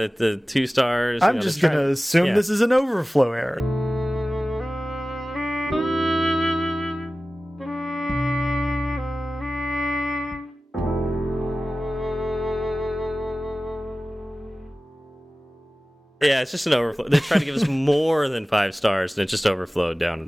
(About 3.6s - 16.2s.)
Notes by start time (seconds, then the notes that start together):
Already playing: C2 D3 G3 A3 C4 D4 E4 F4
4.60 C4
5.35 D4
5.66 D3 G3
5.70 F2 C4 E4
5.76 E4
7.59 C#4
7.66 D4
8.09 C2
8.97 C4
9.41 D4
10.31 muted upright bass stroke
10.74 F2 C3
10.78 F1 G3 A3
10.83 A3 E4